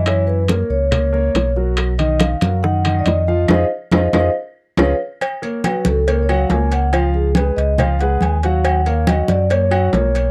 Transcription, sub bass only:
\new Staff \with { instrumentName = "Sub bass" } { \clef bass \time 4/4 \key ces \lydian \tempo 4 = 140 fis,4. des,4. ces,4~ | ces,4. fis,4. f,4 | f,8 r8 f,8 f,8 r4 des,8 r8 | \key fis \major r4. cis,4. cis,4~ |
cis,4. cis,4. dis,4~ | dis,4. fis,4. b,,4 | }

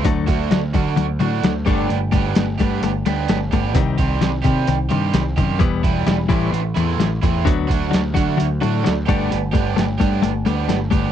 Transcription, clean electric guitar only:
\new Staff \with { instrumentName = "Clean electric guitar" } { \clef bass \time 4/4 \key g \major \tempo 4 = 130 <d fis a>8 <d fis>8 <d fis>8 <d fis>8 <d fis>8 <d fis>8 <d fis>8 <g a d'>8 | <g a>8 <g a>8 <g a>8 <g a>8 <g a>8 <g a>8 <g a>8 <g a>8 | <c ees g>8 <c ees>8 <c ees>8 <c ees>8 <c ees>8 <c ees>8 <c ees>8 <c ees>8 | <e g b>8 <e g>8 <e g>8 <a, e g>8 a,8 <a, e>8 <a, e>8 <a, e>8 |
<d fis b>8 <d fis>8 <d fis>8 <d fis>8 <d fis>8 <d fis>8 <d fis>8 <g a d'>8 | <g a>8 <g a>8 <g a>8 <g a>8 <g a>8 <g a>8 <g a>8 <g a>8 | }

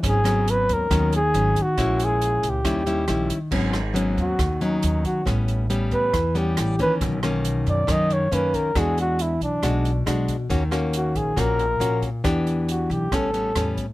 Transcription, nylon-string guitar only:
\new Staff \with { instrumentName = "Nylon-string guitar" } { \time 4/4 \key gis \minor \tempo 4 = 138 << { <fis b cis'>8 <fis b cis'>4. <fis b cis'>8 r8 <fis b cis'>8 r8 | <gis cis' e'>2 <g cis' e'>8 <g cis' e'>8 <g cis' e'>8 r8 | <fis b cis'>8 r8 <fis b cis'>4 r8 <fis b cis'>4. | <g b cis'>4 <g b cis'>4 r8 <g b cis'>4 <dis ais cis'>8~ |
<dis ais cis'>8 <dis ais cis'>4. <dis ais cis'>4 <dis ais cis'>4 | <gis d' fis'>4. r8 <gis d' fis'>8 r8 <gis d' fis'>8 r8 | <ais cis' fis'>8 <ais cis' fis'>4. <ais cis' fis'>8 r8 <ais cis' fis'>8 r8 | <b d' g'>2 <g b cis'>8 <g b cis'>8 <g b cis'>8 r8 | } \\ { gis,2 dis2 | ais,2 dis2 | gis,2 dis2 | a,2 e2 |
b,2 fis,2 | e2 b,2 | dis2 ais,2 | e2 a,2 | } >> }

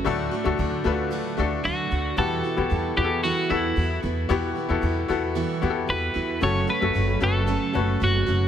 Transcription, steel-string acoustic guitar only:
\new Staff \with { instrumentName = "Steel-string acoustic guitar" } { \time 4/4 \key e \dorian \tempo 4 = 113 <d fis a d' fis'>8 <a d' fis'>8 <fis a d' fis'>8 <a d' fis'>8 <d fis a d' fis'>8 <a d' fis'>8 <fis a d' fis'>8 <a d' fis'>8 | <e g b e' fis'>8 <b e' fis'>8 <g b e' fis'>8 <b e' fis'>8 <e g b e' fis'>8 <b e' fis'>8 <g b e' fis'>8 <b e' fis'>8 | <e g b e' fis'>8 <b e' fis'>8 <g b e' fis'>8 <b e' fis'>8 <e g b e' fis'>8 <b e' fis'>8 <g b e' fis'>8 <b e' fis'>8 | <fis, cis fis a cis' fis'>8 <fis a cis' fis'>8 <fis a cis' fis'>8 <fis a cis' fis'>8 <fis, cis fis a cis' fis'>8 <fis a cis' fis'>8 <fis a cis' fis'>8 <fis a cis' fis'>8 | }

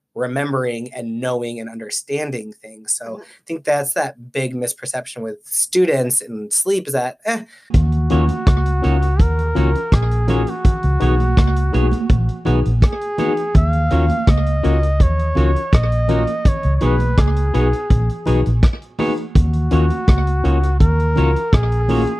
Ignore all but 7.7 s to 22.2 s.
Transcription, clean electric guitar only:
\new Staff \with { instrumentName = "Clean electric guitar" } { \time 4/4 \key ees \minor \tempo 4 = 83 r8 <bes ees' ges' des''>8 r8 <bes ees' ges' des''>8 r8 <bes ees' ges' des''>8 r8 <bes ees' ges' des''>8 | r8 <ces' ges' aes' des''>8 r8 <ces' ges' aes' des''>8 r8 <ces' ges' aes' des''>8 r8 <ces' ges' aes' des''>8 | r8 <bes ees' ges' des''>8 r8 <bes ees' ges' des''>8 r8 <bes ees' ges' des''>8 r8 <bes ees' ges' des''>8 | r8 <ces' ges' aes' des''>8 r8 <ces' ges' aes' des''>8 r8 <ces' ges' aes' des''>8 r8 <ces' ges' aes' des''>8 |
r8 <bes ees' ges' des''>8 r8 <bes ees' ges' des''>8 r8 <bes ees' ges' des''>8 r8 <bes ees' ges' des''>8 | }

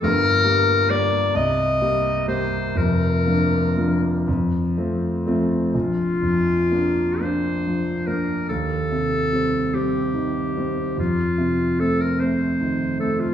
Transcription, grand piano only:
\new Staff \with { instrumentName = "Grand piano" } { \time 6/8 \key bes \major \tempo 4. = 47 <g,, g,>8 <g bes g'>8 <g bes g'>8 c,8 <g bes g'>8 <g bes g'>8 | <f,, f,>8 <f bes d'>8 <f bes d'>8 f,8 <f a c'>8 <f a c'>8 | bes,,8 f,8 <bes d'>8 <bes d'>8 f8 <bes d'>8 | ees,8 c8 <g c'>8 <g c'>8 ees8 <g c'>8 |
f,8 c8 <a c'>8 <a c'>8 ees8 <a c'>8 | }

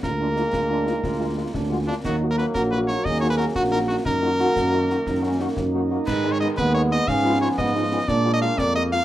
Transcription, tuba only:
\new Staff \with { instrumentName = "Tuba" } { \clef bass \time 6/8 \key ees \minor \tempo 4. = 119 d,4. d,4. | d,4. d,4. | ees,4. bes,,4. | ees,4. bes,,4. |
ges,4. ges,4. | ges,4. ges,4. | aes,4. ees,4. | aes,4. aes,4. |
bes,4. f,4. | }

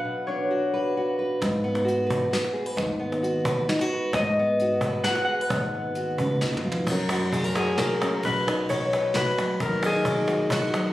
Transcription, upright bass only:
\new Staff \with { instrumentName = "Upright bass" } { \clef bass \time 3/4 \key gis \dorian \tempo 4 = 132 r2. | gis,2 r4 | dis,2 r4 | gis,2 r4 |
dis,4. cis,8 dis,8 eis,8 | fis,2 r4 | b,,2 r4 | dis,2 r4 | }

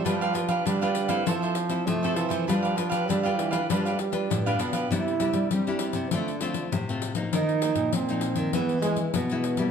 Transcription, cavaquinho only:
\new Staff \with { instrumentName = "Cavaquinho" } { \time 4/4 \key c \major \tempo 4 = 99 <d' g' b' f''>16 <g' b' f''>16 r16 <g' b' f''>16 <d' g' b' f''>16 <g' b' f''>8 <g' b' f''>16 <f' a' c'' e''>16 <a' c'' e''>16 r8. <a' c'' e''>16 <f' a' c'' e''>16 <a' c'' e''>16 | <d' g' b' f''>16 <g' b' f''>16 r16 <g' b' f''>16 <d' g' b' f''>16 <g' b' f''>8 <g' b' f''>16 <d' g' b' f''>16 <g' b' f''>16 r8. <g' b' f''>16 <d' g' b' f''>16 <g' b' f''>16 | r1 | r1 | }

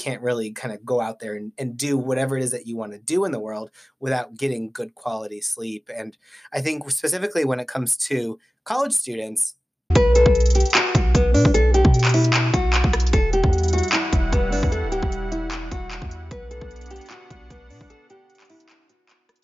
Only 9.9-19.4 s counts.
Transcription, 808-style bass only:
\new Staff \with { instrumentName = "808-style bass" } { \clef bass \time 4/4 \key b \phrygian \tempo 4 = 151 b,,8. b,,4 r8. b,,8 b,,8 b,16 b,,16~ | b,,8. b,4.~ b,16 b,,8. b,,8. | e,,8. e,4 r8. e,,8 e,,8 g,,16 e,16~ | e,16 d,,8 e,,4.~ e,,16 e,,8. e,8. |
b,,8. b,,4 r8. b,,8 b,,8 b,16 b,,16 | r1 | }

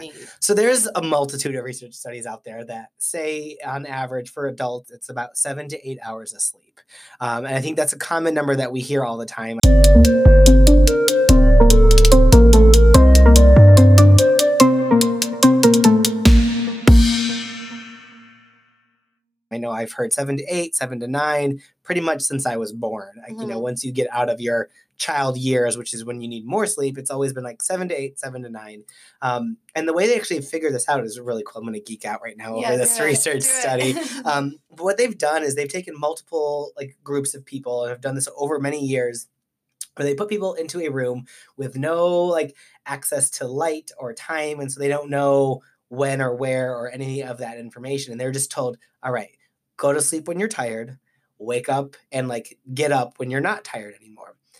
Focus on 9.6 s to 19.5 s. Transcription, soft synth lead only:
\new Staff \with { instrumentName = "Soft synth lead" } { \time 4/4 \key g \minor \tempo 4 = 145 d''4 c''2 bes'8 c''8 | d''4 a'4. bes'8 a'8 bes'8 | ees''4 d''2 c''8 d''8 | r1 |
r1 | r1 | }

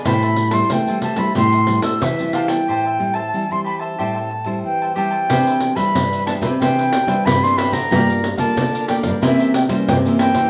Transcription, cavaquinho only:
\new Staff \with { instrumentName = "Cavaquinho" } { \time 4/4 \key a \minor \tempo 4 = 92 <g' c'' e'' a''>16 <c'' e'' a''>16 r16 <c'' e'' a''>8 <c'' e'' a''>16 <g' c'' e'' a''>16 <c'' e'' a''>16 <g' c'' e'' a''>16 <c'' e'' a''>16 r16 <c'' e'' a''>8 <c'' e'' a''>16 <g' c'' e'' a''>16 <c'' e'' a''>16 | <g' c'' e'' a''>16 <c'' e'' a''>16 r16 <c'' e'' a''>8 <c'' e'' a''>16 <g' c'' e'' a''>16 <c'' e'' a''>16 <g' c'' e'' a''>16 <c'' e'' a''>16 r16 <c'' e'' a''>8 <c'' e'' a''>16 <g' c'' e'' a''>16 <c'' e'' a''>16 | \key c \major <g' b' c'' e''>16 <b' c'' e''>16 r16 <b' c'' e''>8 <b' c'' e''>16 <g' b' c'' e''>16 <b' c'' e''>16 <g' b' c'' e''>16 <b' c'' e''>16 r16 <b' c'' e''>8 <b' c'' e''>16 <g' b' c'' e''>16 <b' c'' e''>16 | <g' bes' d'' f''>16 <bes' d'' f''>16 r16 <bes' d'' f''>8 <bes' d'' f''>16 <g' bes' d'' f''>16 <bes' d'' f''>16 <e' bes' c'' e''>16 <bes' c'' e''>16 r16 <bes' c'' e''>8 <bes' c'' e''>16 <e' bes' c'' e''>16 <bes' c'' e''>16 | }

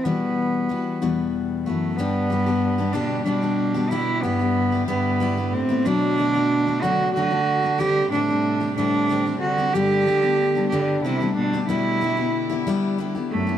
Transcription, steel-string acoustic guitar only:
\new Staff \with { instrumentName = "Steel-string acoustic guitar" } { \time 6/8 \key g \major \tempo 4. = 62 <e, b, e g b fis'>4 <e g b fis'>8 <e, b, e g b fis'>4 <e b fis'>8 | <g, d g b d' g'>8 <g b d' g'>16 <g b d' g'>8 <g b d' g'>16 <g, d g b d' g'>8 <g b d' g'>16 <g b d' g'>8 <g b d' g'>16 | <g b e' g'>8 <g b e' g'>16 <b e' g'>8 <b e' g'>16 <g b e' g'>8 <g b e' g'>16 <b e' g'>8 <b e' g'>16 | <b, fis a d' fis'>8 <fis a d' fis'>16 <a d' fis'>8 <a d' fis'>16 <b, fis a d' fis'>8 <fis a d' fis'>16 <a d' fis'>8 <a d' fis'>16 |
<a, d g c' g'>8 <d g c' g'>16 <g c' g'>8 <g c' g'>16 <a, d g c' g'>8 <d g c' g'>16 <g c' g'>8 <g c' g'>16 | <g, d g b d' g'>8 <g b d' g'>16 <g b d' g'>8 <g b d' g'>16 <g, d g b d' g'>8 <g b d' g'>16 <g b d' g'>8 <g b d' g'>16 | <g b e' g'>8 <g b e' g'>16 <b e' g'>8 <b e' g'>16 <g b e' g'>8 <g b e' g'>16 <b e' g'>8 <b e' g'>16 | }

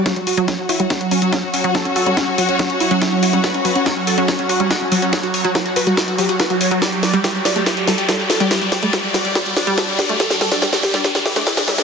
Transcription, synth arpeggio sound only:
\new Staff \with { instrumentName = "Synth arpeggio sound" } { \clef bass \time 4/4 \key g \lydian \tempo 4 = 142 fis16 r8 fis16 fis16 r16 fis'16 g16 r8 fis16 r16 fis16 r8 fis16 | fis16 r16 fis'16 g16 r8 fis16 r16 fis16 r8 fis16 fis16 r16 fis'16 g16 | r8 fis16 r16 fis16 r8 fis16 fis16 r16 fis'16 g16 r8 fis16 r16 | fis16 r8 fis16 fis16 r16 fis'16 g16 r8 fis16 r16 fis'16 fis16 r16 fis16 |
g16 r8 g16 g16 r16 g'16 a16 r8 g16 r16 g16 r8 g16 | g16 r16 g'16 a16 r8 g16 r16 g16 r8 g16 g16 r16 g'16 a16 | r8 g16 r16 g16 r8 g16 g16 r16 g'16 a16 r8 g16 r16 | }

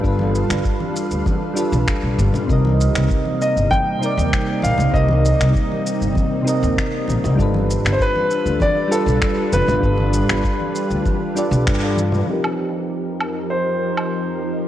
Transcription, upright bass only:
\new Staff \with { instrumentName = "Upright bass" } { \clef bass \time 4/4 \key c \dorian \tempo 4 = 98 g,,8 r16 g,,16 r8. d,16 r8. b,,16 r16 b,,16 g,,16 r16 | c,8 r16 c,16 r8. g,,16 r8. ees,16 r8 bes,,16 c,16 | c,8 r16 c,16 r8. g,,16 r8. ees,16 r8 bes,,16 c,16 | g,,8 r16 g,,16 r8. d,16 r8. b,,16 r8 f,,16 g,,16 |
g,,8 r16 g,,16 r8. d,16 r8. b,,16 g,8. r16 | r1 | }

